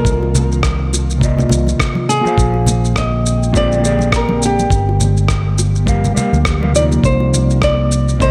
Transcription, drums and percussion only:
0.05 kick, shaker
0.23 high bongo
0.35 low conga, shaker
0.52 shaker
0.63 kick, cross-stick, shaker
0.93 high bongo, shaker
1.10 shaker
1.21 kick, shaker
1.38 low conga, shaker
1.49 low conga, shaker
1.67 high conga, shaker
1.80 kick, cross-stick, shaker
1.95 high conga
2.10 shaker
2.25 high conga, shaker
2.38 kick, shaker
2.54 high bongo
2.66 low conga, shaker
2.85 shaker
2.96 kick, cross-stick, shaker
3.26 shaker
3.43 shaker
3.54 kick, shaker
3.72 shaker
3.84 high bongo, shaker
3.99 high conga, shaker
4.12 kick, cross-stick, shaker
4.29 high conga
4.42 shaker
4.59 high conga, shaker
4.70 kick, shaker
4.89 high bongo
5.00 low conga, shaker
5.17 shaker
5.28 kick, cross-stick, shaker
5.58 high bongo, shaker
5.75 shaker
5.87 kick, shaker
6.04 low conga, shaker
6.17 low conga, shaker
6.34 high conga, shaker
6.45 kick, cross-stick, shaker
6.63 high conga
6.75 shaker
6.92 high conga, shaker
7.04 kick, shaker
7.20 high bongo
7.34 low conga, shaker
7.50 shaker
7.62 kick, cross-stick, shaker
7.92 shaker
8.08 shaker
8.20 kick, shaker

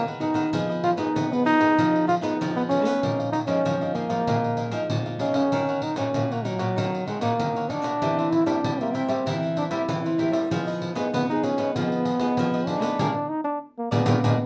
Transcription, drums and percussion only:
0.08 pandeiro
0.21 pandeiro
0.35 pandeiro
0.53 pandeiro
0.71 pandeiro
0.84 pandeiro
0.98 pandeiro
1.16 pandeiro
1.33 pandeiro
1.47 pandeiro
1.61 pandeiro
1.78 pandeiro
1.96 pandeiro
2.09 pandeiro
2.24 pandeiro
2.42 pandeiro
2.57 pandeiro
2.71 pandeiro
2.85 pandeiro
3.03 pandeiro
3.20 pandeiro
3.33 pandeiro
3.48 pandeiro
3.66 pandeiro
3.81 pandeiro
3.95 pandeiro
4.10 pandeiro
4.27 pandeiro
4.44 pandeiro
4.57 pandeiro
4.72 pandeiro
4.90 pandeiro
5.06 pandeiro
5.19 pandeiro
5.34 pandeiro
5.52 pandeiro
5.69 pandeiro
5.82 pandeiro
5.96 pandeiro
6.14 pandeiro
6.32 pandeiro
6.45 pandeiro
6.59 pandeiro
6.78 pandeiro
6.95 pandeiro
7.08 pandeiro
7.21 pandeiro
7.40 pandeiro
7.56 pandeiro
7.70 pandeiro
7.84 pandeiro
8.02 pandeiro
8.19 pandeiro
8.32 pandeiro
8.47 pandeiro
8.64 pandeiro
8.81 pandeiro
8.95 pandeiro
9.09 pandeiro
9.27 pandeiro
9.43 pandeiro
9.57 pandeiro
9.71 pandeiro
9.89 pandeiro
10.06 pandeiro
10.19 pandeiro
10.33 pandeiro
10.51 pandeiro
10.68 pandeiro
10.82 pandeiro
10.96 pandeiro
11.14 pandeiro
11.31 pandeiro
11.44 pandeiro
11.58 pandeiro
11.76 pandeiro
11.92 pandeiro
12.05 pandeiro
12.20 pandeiro
12.37 pandeiro
12.54 pandeiro
12.67 pandeiro
12.82 pandeiro
12.99 pandeiro
13.92 pandeiro
14.06 pandeiro
14.24 pandeiro

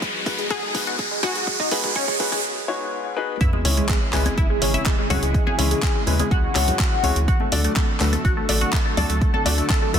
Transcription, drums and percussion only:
0.02 kick, closed hi-hat
0.26 kick, open hi-hat
0.39 closed hi-hat
0.50 kick, closed hi-hat
0.75 kick, open hi-hat
0.87 closed hi-hat
0.99 kick, closed hi-hat
1.23 kick, open hi-hat
1.35 closed hi-hat
1.47 kick, closed hi-hat
1.60 kick
1.71 kick, open hi-hat
1.84 kick, closed hi-hat
1.96 kick, closed hi-hat
2.08 kick
2.20 kick, open hi-hat
2.32 kick, closed hi-hat
3.41 kick, closed hi-hat
3.53 high conga
3.65 open hi-hat
3.77 closed hi-hat
3.89 kick, clap, closed hi-hat, high conga
4.13 clap, open hi-hat
4.26 closed hi-hat, high conga
4.38 kick, closed hi-hat
4.62 open hi-hat
4.74 closed hi-hat, high conga
4.86 kick, clap, closed hi-hat
5.10 open hi-hat, high conga, low conga
5.23 closed hi-hat
5.34 kick, closed hi-hat
5.47 high conga
5.59 open hi-hat
5.71 closed hi-hat
5.83 kick, clap, closed hi-hat, high conga
6.07 open hi-hat, high bongo
6.19 closed hi-hat, high conga
6.31 kick, closed hi-hat
6.55 clap, open hi-hat, high bongo
6.68 closed hi-hat, high conga, low conga
6.79 kick, clap, closed hi-hat
7.03 open hi-hat, high conga
7.16 closed hi-hat
7.28 kick, closed hi-hat
7.40 high conga
7.52 open hi-hat
7.64 closed hi-hat
7.76 kick, clap, closed hi-hat, high conga
8.00 clap, open hi-hat
8.13 closed hi-hat, high conga
8.25 kick, closed hi-hat
8.49 open hi-hat
8.61 closed hi-hat, high conga
8.73 kick, clap, closed hi-hat
8.97 open hi-hat, high conga, low conga
9.10 closed hi-hat
9.21 kick, closed hi-hat
9.34 high conga
9.46 open hi-hat
9.58 closed hi-hat
9.70 kick, clap, closed hi-hat, high conga
9.94 open hi-hat, high bongo

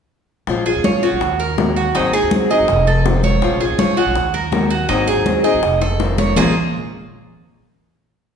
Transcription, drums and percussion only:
0.47 high bongo, high conga
0.66 high conga
0.84 high bongo, high conga
1.21 high bongo
1.40 high conga
1.58 high bongo, low bongo, high conga
1.77 high conga
1.94 high bongo, high conga
2.13 high bongo, high conga
2.31 high bongo, high conga
2.50 high bongo, high conga
2.68 high bongo, high conga
2.87 high bongo, high conga
3.05 high bongo, low bongo, high conga
3.23 high conga
3.42 high bongo, high conga
3.60 high conga
3.79 high bongo, high conga
4.16 high bongo, high conga
4.34 high conga
4.52 high bongo, low bongo, high conga
4.71 high conga
4.89 high bongo, high conga
5.07 high bongo, high conga
5.26 high bongo, high conga
5.45 high bongo, high conga
5.62 high bongo, high conga
5.81 high bongo, high conga
6.00 high bongo, high conga
6.18 low bongo, high conga
6.36 low bongo, low conga

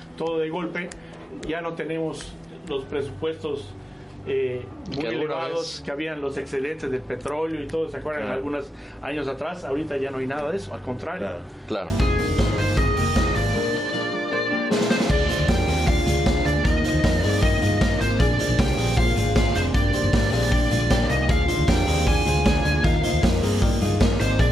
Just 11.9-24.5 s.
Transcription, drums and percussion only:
12.00 kick, closed hi-hat
12.19 open hi-hat
12.38 kick, snare, closed hi-hat
12.58 open hi-hat
12.77 kick, closed hi-hat
12.97 open hi-hat
13.16 kick, snare, closed hi-hat
13.35 open hi-hat
14.71 snare
14.81 snare
14.90 snare
15.00 snare
15.10 kick, crash
15.29 hi-hat pedal, open hi-hat
15.48 kick, snare, hi-hat pedal, open hi-hat
15.68 hi-hat pedal, open hi-hat
15.87 kick, hi-hat pedal, open hi-hat
16.07 hi-hat pedal, open hi-hat
16.26 kick, snare, hi-hat pedal, open hi-hat
16.45 hi-hat pedal, open hi-hat
16.65 kick, hi-hat pedal, open hi-hat
16.84 hi-hat pedal, open hi-hat
17.04 kick, snare, hi-hat pedal, open hi-hat
17.23 hi-hat pedal, open hi-hat
17.43 kick, hi-hat pedal, open hi-hat
17.62 hi-hat pedal, open hi-hat
17.81 kick, snare, hi-hat pedal, open hi-hat
18.00 hi-hat pedal, open hi-hat
18.20 kick, hi-hat pedal, open hi-hat
18.39 hi-hat pedal, open hi-hat
18.59 kick, snare, hi-hat pedal, open hi-hat
18.78 hi-hat pedal, open hi-hat
18.97 kick, hi-hat pedal, open hi-hat
19.16 hi-hat pedal, open hi-hat
19.35 kick, snare, hi-hat pedal, open hi-hat
19.55 hi-hat pedal, open hi-hat
19.74 kick, hi-hat pedal, open hi-hat
19.93 hi-hat pedal, open hi-hat
20.13 kick, snare, hi-hat pedal, open hi-hat
20.33 hi-hat pedal, open hi-hat
20.52 kick, hi-hat pedal, open hi-hat
20.71 hi-hat pedal, open hi-hat
20.90 kick, snare, hi-hat pedal, open hi-hat
21.10 hi-hat pedal, open hi-hat
21.29 kick, hi-hat pedal, open hi-hat
21.48 hi-hat pedal, open hi-hat
21.68 kick, snare, hi-hat pedal, open hi-hat
21.87 hi-hat pedal, open hi-hat
22.07 kick, hi-hat pedal, open hi-hat
22.26 hi-hat pedal, open hi-hat
22.46 kick, snare, hi-hat pedal, open hi-hat
22.65 hi-hat pedal, open hi-hat
22.84 kick, hi-hat pedal, open hi-hat
23.03 hi-hat pedal, open hi-hat
23.23 kick, snare, hi-hat pedal, open hi-hat
23.43 hi-hat pedal, open hi-hat
23.62 kick, hi-hat pedal, open hi-hat
23.81 hi-hat pedal, open hi-hat
24.00 kick, snare, hi-hat pedal, open hi-hat
24.20 hi-hat pedal, open hi-hat
24.39 kick, hi-hat pedal, open hi-hat

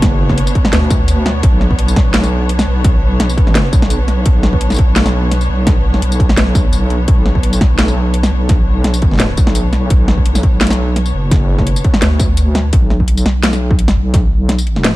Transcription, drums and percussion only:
0.02 kick, snare, closed hi-hat
0.29 kick, snare
0.38 closed hi-hat
0.47 tambourine
0.55 kick, closed hi-hat
0.65 snare
0.73 snare, closed hi-hat
0.90 kick, snare, closed hi-hat, tambourine
1.08 closed hi-hat, tambourine
1.26 snare, closed hi-hat
1.43 kick, closed hi-hat
1.61 snare
1.71 kick
1.79 closed hi-hat
1.88 tambourine
1.96 kick, snare, closed hi-hat
2.14 snare, closed hi-hat
2.23 snare, tambourine
2.49 closed hi-hat
2.59 snare, tambourine
2.85 kick, snare, closed hi-hat
3.20 snare, closed hi-hat
3.29 tambourine
3.38 kick, closed hi-hat
3.47 snare
3.55 snare, closed hi-hat
3.73 kick, tambourine
3.82 snare
3.90 closed hi-hat, tambourine
4.08 snare, closed hi-hat
4.26 kick, closed hi-hat
4.43 snare
4.53 kick
4.61 closed hi-hat
4.70 snare, tambourine
4.72 tambourine
4.74 tambourine
4.76 kick, closed hi-hat, tambourine
4.96 snare, closed hi-hat
5.06 snare, tambourine
5.31 snare, closed hi-hat
5.41 tambourine
5.67 kick, snare, closed hi-hat
5.94 snare
6.02 closed hi-hat
6.12 tambourine
6.20 kick, closed hi-hat
6.29 snare
6.37 snare, closed hi-hat
6.55 kick, snare, tambourine
6.73 tambourine
6.90 closed hi-hat
7.08 kick, closed hi-hat
7.26 snare
7.35 kick
7.43 closed hi-hat
7.53 tambourine
7.61 kick, snare, closed hi-hat
7.79 snare, closed hi-hat
7.88 snare, tambourine
8.14 closed hi-hat
8.23 snare, tambourine
8.49 kick, snare, closed hi-hat
8.84 snare, closed hi-hat
8.94 tambourine
9.02 kick, closed hi-hat
9.11 snare
9.13 snare
9.16 snare
9.18 snare
9.20 snare, closed hi-hat
9.37 kick, tambourine
9.47 snare
9.55 closed hi-hat, tambourine
9.73 snare, closed hi-hat
9.90 kick, closed hi-hat
10.08 snare
10.18 kick
10.26 closed hi-hat
10.35 snare, tambourine
10.43 kick, closed hi-hat
10.61 snare, closed hi-hat
10.67 snare, closed hi-hat, tambourine
10.73 closed hi-hat
10.96 snare, closed hi-hat
11.06 tambourine
11.31 kick, snare, closed hi-hat
11.58 kick, snare
11.67 closed hi-hat
11.76 tambourine
11.84 kick, closed hi-hat
11.94 snare
12.02 snare, closed hi-hat
12.19 kick, snare, closed hi-hat, tambourine
12.37 closed hi-hat, tambourine
12.55 snare, closed hi-hat
12.73 kick, closed hi-hat
12.90 snare
13.00 kick
13.08 closed hi-hat
13.17 tambourine
13.26 snare, closed hi-hat
13.43 snare, closed hi-hat
13.53 snare, tambourine
13.71 kick
13.79 closed hi-hat
13.88 snare, tambourine
14.14 kick, snare, closed hi-hat
14.49 snare, closed hi-hat
14.58 tambourine
14.67 closed hi-hat
14.76 snare
14.84 snare, closed hi-hat

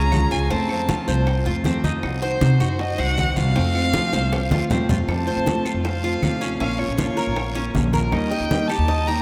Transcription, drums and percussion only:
0.12 high bongo, low bongo, high conga, short guiro, claves
0.31 high bongo, short guiro
0.51 high bongo, high conga, long guiro
0.69 high conga, claves
0.89 high bongo, high conga, short guiro
1.07 high bongo, high conga, short guiro
1.26 high bongo, high conga, long guiro, claves
1.45 high bongo, high conga
1.64 high bongo, low bongo, high conga, short guiro
1.84 high bongo, high conga, short guiro
2.03 high bongo, high conga, long guiro, claves
2.23 high conga
2.41 high bongo, high conga, short guiro
2.60 high bongo, high conga, short guiro, claves
2.79 high bongo, high conga, long guiro
2.99 high bongo, high conga
3.18 high bongo, low bongo, high conga, short guiro, claves
3.36 high bongo, high conga, short guiro
3.56 high bongo, high conga, long guiro
3.75 high conga, claves
3.93 high bongo, high conga, short guiro
4.13 high bongo, high conga, short guiro
4.32 low bongo, high conga, long guiro, claves
4.51 low bongo, high conga
4.70 low bongo, low conga, short guiro
4.89 low bongo, low conga, short guiro
5.09 high bongo, high conga, long guiro, claves
5.28 high conga
5.46 high bongo, high conga, short guiro
5.65 high bongo, high conga, short guiro, claves
5.84 high bongo, high conga, long guiro
6.04 high bongo, high conga
6.23 high bongo, low bongo, high conga, short guiro, claves
6.42 high bongo, short guiro
6.60 high bongo, high conga, long guiro
6.79 high conga, claves
6.98 high bongo, high conga, short guiro
7.17 high bongo, high conga, short guiro
7.36 high bongo, high conga, long guiro, claves
7.55 high bongo, high conga
7.75 high bongo, low bongo, high conga, short guiro
7.93 high bongo, high conga, short guiro
8.12 high bongo, high conga, long guiro, claves
8.31 high conga
8.51 high bongo, high conga, short guiro
8.69 high bongo, high conga, short guiro, claves
8.88 high bongo, high conga, long guiro
9.08 high bongo, high conga

